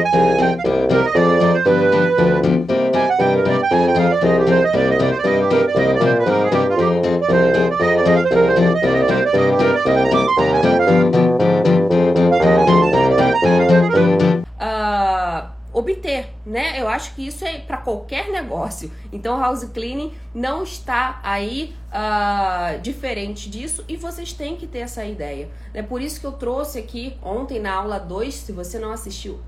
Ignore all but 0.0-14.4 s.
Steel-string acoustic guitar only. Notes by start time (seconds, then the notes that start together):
0.13 F3 C4 D#4 G#4
0.38 F3 C4 D#4 G#4
0.65 C3 G3 A#3 D#4 G4
0.89 C3 G3 A#3 D#4 G4
1.16 F3 C4 D#4 G#4
1.40 F3 C4 D#4 G#4
1.65 D3 F3 B3 D4 G4
1.92 D3 F3 B3 D4 G4
2.18 D3 F3 B3 D4 G4
2.43 D3 F3 B3 D4 G4
2.68 C3 G3 A#3 D#4 G4
2.93 C3 G3 A#3 D#4 G4
3.19 C3 G3 A#3 D#4 G4
3.45 C3 G3 A#3 D#4 G4
3.71 F3 C4 D#4 G#4
3.95 F3 C4 D#4 G#4
4.21 F3 C4 D#4 G#4
4.47 F3 C4 D#4 G#4
4.73 C3 G3 A#3 D#4 G4
4.99 C3 G3 A#3 D#4 G4
5.24 C3 G3 A#3 D#4 G4
5.50 C3 G3 A#3 D#4 G4
5.76 C3 G3 A#3 D#4 G4
6.01 C3 G3 A#3 D#4 G4
6.26 C3 G3 A#3 D#4 G4
6.52 C3 G3 A#3 D#4 G4
6.79 F3 C4 D#4 G#4
7.03 F3 C4 D#4 G#4
7.29 F3 C4 D#4 G#4
7.54 F3 C4 D#4 G#4
7.79 F3 C4 D#4 G#4
8.05 F3 C4 D#4 G#4
8.31 F3 C4 D#4 G#4
8.56 F3 C4 D#4 G#4
8.83 C3 G3 A#3 D#4 G4
9.08 C3 G3 A#3 D#4 G4
9.34 C3 G3 A#3 D#4 G4
9.59 C3 G3 A#3 D#4 G4
9.86 C3 G3 A#3 D#4 G4
10.11 C3 G3 A#3 D#4 G4
10.38 C3 G3 A#3 D#4 G4
10.63 C3 G3 A#3 D#4 G4
10.88 D3 F3 B3 D4 G4
11.13 D3 F3 B3 D4 G4
11.40 D3 F3 B3 D4 G4
11.65 D3 F3 B3 D4 G4
11.91 F3 C4 D#4 G#4
12.16 F3 C4 D#4 G#4
12.42 F3 C4 D#4 G#4
12.67 F3 C4 D#4 G#4
12.93 C3 G3 A#3 D#4 G4
13.18 C3 G3 A#3 D#4 G4
13.44 F3 C4 D#4 G#4
13.69 F3 C4 D#4 G#4
13.95 D3 F3 B3 D4 G4
14.19 D3 F3 B3 D4 G4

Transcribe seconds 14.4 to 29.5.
uh, obter, né? Eu acho que isso é para qualquer negócio. Então, house cleaning não está aí uh, diferente disso e vocês têm que ter essa ideia. É por isso que eu trouxe aqui ontem na aula 2, se você não assistiu,